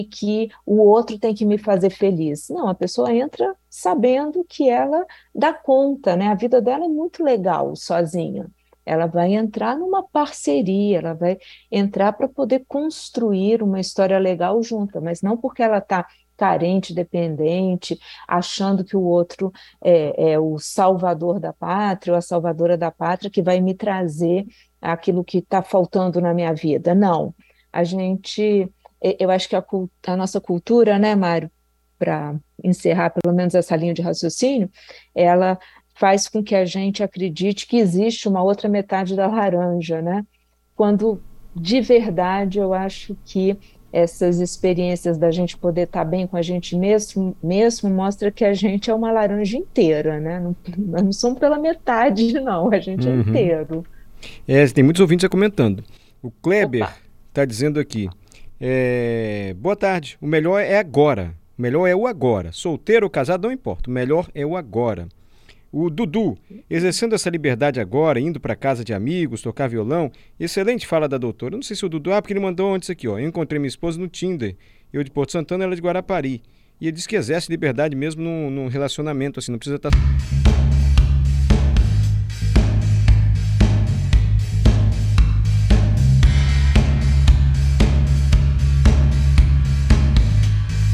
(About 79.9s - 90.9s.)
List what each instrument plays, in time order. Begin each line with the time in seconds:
79.93 fingered electric bass C#2, kick, closed hi-hat
80.19 open hi-hat
80.31 fingered electric bass C#2
80.45 fingered electric bass C#2, kick, snare, closed hi-hat
80.72 fingered electric bass C#2, open hi-hat
80.98 fingered electric bass C#2, kick, closed hi-hat
81.24 fingered electric bass C#2, open hi-hat
81.50 fingered electric bass C#2, kick, snare, closed hi-hat
81.77 fingered electric bass G#1, kick, open hi-hat
82.03 closed hi-hat
82.30 open hi-hat
82.42 fingered electric bass G#1
82.56 fingered electric bass G#1, kick, snare
82.81 fingered electric bass G#1, open hi-hat
83.08 fingered electric bass G#1, kick, closed hi-hat
83.34 fingered electric bass G#1, open hi-hat
83.60 fingered electric bass G#1, kick, snare
83.87 fingered electric bass F#1, open hi-hat
84.13 fingered electric bass G#1, kick, closed hi-hat
84.39 open hi-hat
84.52 fingered electric bass G#1
84.65 fingered electric bass G#1, kick, snare
84.92 fingered electric bass G#1, open hi-hat
85.18 fingered electric bass G#1, kick
85.44 fingered electric bass G#1, open hi-hat
85.70 fingered electric bass G#1, kick, snare, closed hi-hat
85.97 fingered electric bass C2, open hi-hat
86.23 fingered electric bass C#2, kick, crash
86.49 fingered electric bass C#2, open hi-hat
86.75 fingered electric bass C#2, kick, snare, hi-hat pedal, ride
87.01 fingered electric bass C#2, open hi-hat
87.27 fingered electric bass C#2, kick, hi-hat pedal, ride
87.54 fingered electric bass C#2, open hi-hat
87.80 fingered electric bass C#2, kick, snare, hi-hat pedal, ride
88.07 fingered electric bass C#2, open hi-hat
88.32 fingered electric bass C#2, kick, hi-hat pedal, ride
88.59 fingered electric bass C#2, open hi-hat
88.85 fingered electric bass C#2, kick, snare, hi-hat pedal, ride
89.11 fingered electric bass C#2, open hi-hat
89.38 fingered electric bass C#2, kick, hi-hat pedal, ride
89.65 fingered electric bass C#2, open hi-hat
89.90 fingered electric bass C#2, kick, snare, hi-hat pedal, ride
90.16 fingered electric bass G#1, kick, open hi-hat
90.43 hi-hat pedal, ride
90.69 fingered electric bass G#1, open hi-hat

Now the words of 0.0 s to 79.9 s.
que o outro tem que me fazer feliz. Não, a pessoa entra sabendo que ela dá conta, né? A vida dela é muito legal sozinha ela vai entrar numa parceria, ela vai entrar para poder construir uma história legal junta, mas não porque ela está carente, dependente, achando que o outro é, é, o salvador da pátria ou a salvadora da pátria que vai me trazer aquilo que está faltando na minha vida. Não, a gente, eu acho que a, a nossa cultura, né, Mário, para encerrar pelo menos essa linha de raciocínio, ela faz com que a gente acredite que existe uma outra metade da laranja, né? Quando de verdade eu acho que essas experiências da gente poder estar bem com a gente mesmo, mesmo mostra que a gente é uma laranja inteira, né? Não, não somos pela metade, não, a gente é uhum. é inteiro. É, tem muitos ouvintes comentando. O Kleber está dizendo aqui: é, boa tarde, o melhor é agora. O melhor é o agora. Solteiro ou casado, não importa. O melhor é o agora. O Dudu, exercendo essa liberdade agora, indo para casa de amigos, tocar violão. Excelente fala da doutora. Eu não sei se o Dudu. Ah, porque ele mandou antes aqui, ó. Eu encontrei minha esposa no Tinder. Eu de Porto Santana, ela de Guarapari. E ele diz que exerce liberdade mesmo num, num relacionamento, assim, não precisa estar